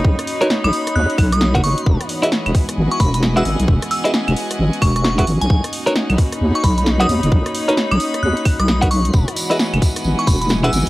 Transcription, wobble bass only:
X:1
M:4/4
L:1/16
Q:"Swing 16ths" 1/4=132
K:Elyd
V:1 name="Wobble bass" clef=bass
B,,, z4 B,,, z2 D,, z B,,,3 F,,, F,,, z | E,,, z4 E,,, z2 G,,, z E,,,4 G,,, B,,, | E,,, z4 E,,, z2 G,,, z E,,,4 G,,, B,,, | B,,, z4 B,,, z2 D,, z B,,,4 D,, F,,, |
B,,, z4 B,,, z2 D,, z2 B,,,4- B,,, | E,,, z4 E,,, z2 G,,, z E,,,4 G,,, z |]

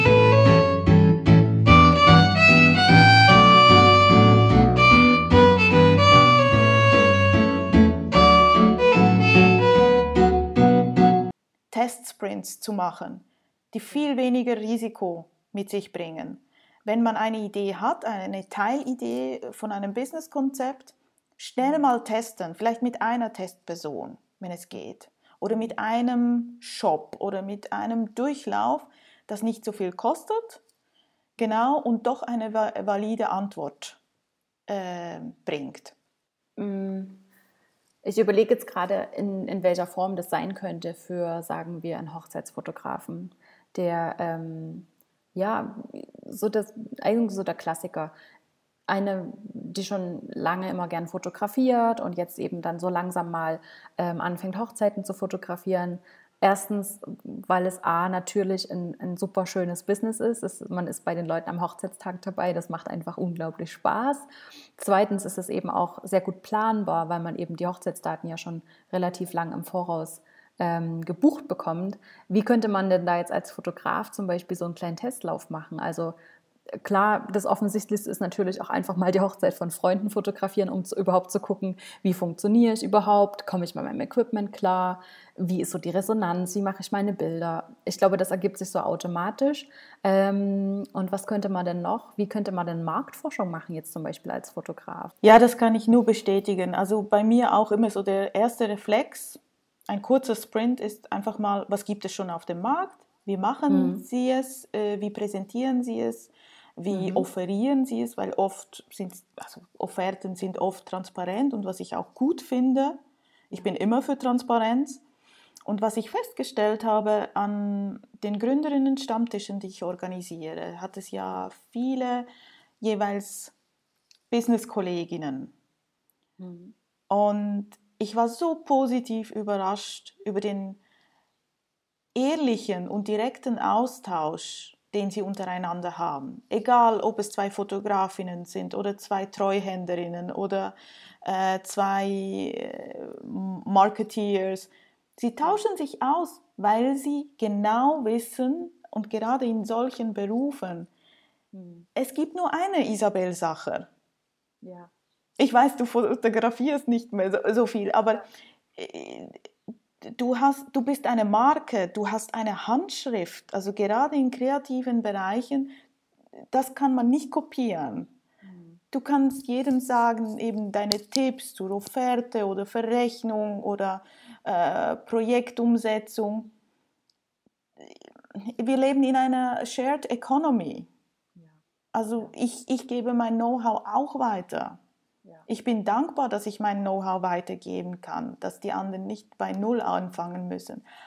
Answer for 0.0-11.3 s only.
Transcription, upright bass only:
X:1
M:4/4
L:1/8
Q:"Swing" 1/4=148
K:D
V:1 name="Upright bass" clef=bass
A,,2 F,,2 G,, z A,,2 | E,,2 G,,2 G,,,2 A,,,2 | B,,,2 G,,,2 A,,,2 B,,,2 | E,,2 F,,2 G,,2 B,,2 |
A,,2 G,,2 F,,2 E,,2 | D,,4 A,,,4 | D,,4 B,,4 |]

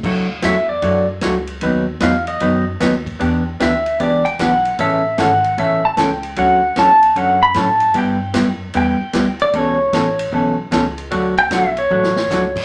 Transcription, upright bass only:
X:1
M:4/4
L:1/8
Q:"Swing" 1/4=152
K:D
V:1 name="Upright bass" clef=bass
D,,2 E,,2 F,,2 C,,2 | ^D,,2 E,,2 F,,2 D,,2 | E,,2 D,,2 C,,2 B,,,2 | A,,,2 ^G,,,2 A,,,2 C,,2 |
D,,2 E,,2 F,,2 A,,2 | G,,2 F,,2 E,, z D,,2 | C,,2 A,,,2 B,,,2 C,,2 | D,,2 B,,,2 A,,,2 C,,2 |]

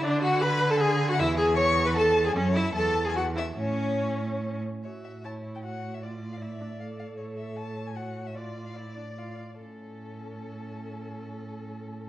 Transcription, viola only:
X:1
M:3/4
L:1/16
Q:1/4=149
K:A
V:1 name="Viola"
D2 F2 B3 A G3 F | E2 G2 c3 B A3 G | C2 E2 A3 G F2 E2 | C8- C2 z2 |
F4 E4 F4 | =F4 E2 D2 A4- | A8 F4 | =F4 E2 D2 F2 z2 |
C12- | C12 |]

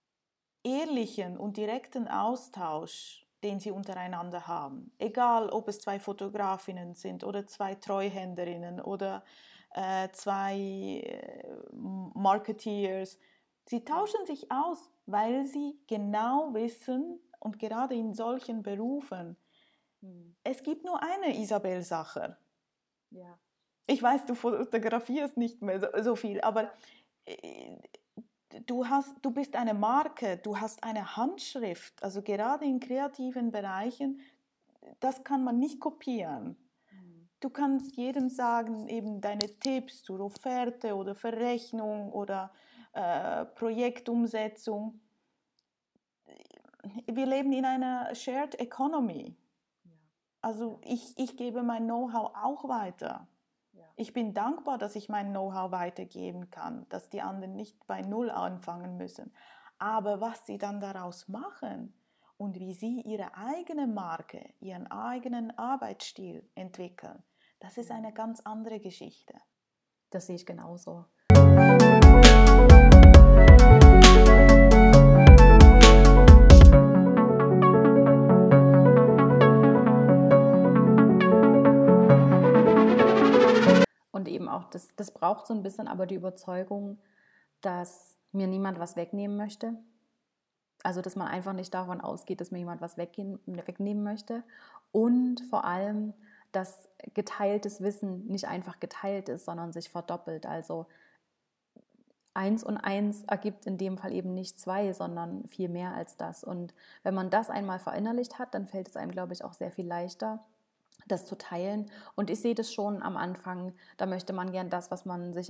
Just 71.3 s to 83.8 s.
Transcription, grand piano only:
X:1
M:4/4
L:1/16
Q:1/4=134
K:F#m
V:1 name="Grand piano"
[Cc]3 [B,B]2 [A,A]2 [B,B] [A,A]3 [B,B]3 [Cc]2 | [Cc]3 [B,B]2 [A,A]2 [F,F]2 [A,A]2 [Cc] [Cc]2 [A,A]2 | [Cc]3 [B,B]2 [A,A]2 [B,B] [A,A]3 [B,B]3 [Cc]2 | [Cc]3 [B,B]2 [A,A]2 [F,F]2 [A,A]2 [Cc] [Cc]2 [A,A]2 |
[Cc]3 [B,B]2 [A,A]2 [B,B] [A,A]3 [B,B]3 [Cc]2 | [Cc]3 [B,B]2 [A,A]2 [F,F]2 [A,A]2 [Cc] [Cc]2 [A,A]2 | [Cc]3 [B,B]2 [A,A]2 [B,B] [A,A]3 [B,B]3 [Cc]2 |]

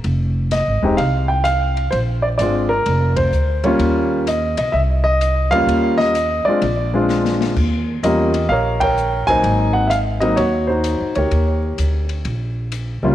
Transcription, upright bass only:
X:1
M:4/4
L:1/8
Q:"Swing" 1/4=128
K:Ebmix
V:1 name="Upright bass" clef=bass
F,,,2- (3F,,, A,,, _F,,, C,,4 | B,,,2 A,,,2 F,,,2 =D,,2 | E,,3 _C,, =C,,3 =D,, | E,,3 z B,,,4 |
E,,2 _F,,2 B,,,3 B,,, | A,,,4 E,,2- (3E,, _G,, =D,, | E,,2 =D,,2 B,,,3 _D,, |]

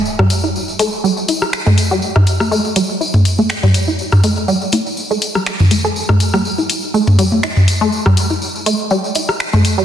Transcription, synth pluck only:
X:1
M:4/4
L:1/16
Q:"Swing 16ths" 1/4=122
K:Clyd
V:1 name="Synth pluck"
z G, z E z2 A, z G, z E z2 A, z G, | z E z2 A, z G, z E z2 A, z G, z E | z2 A, z G, z E z2 A, z G, z E, A, A | z A, z G, z E z2 A, z G, z E z2 A, |
z G, z E z2 A, z G, z E z2 A, z G, |]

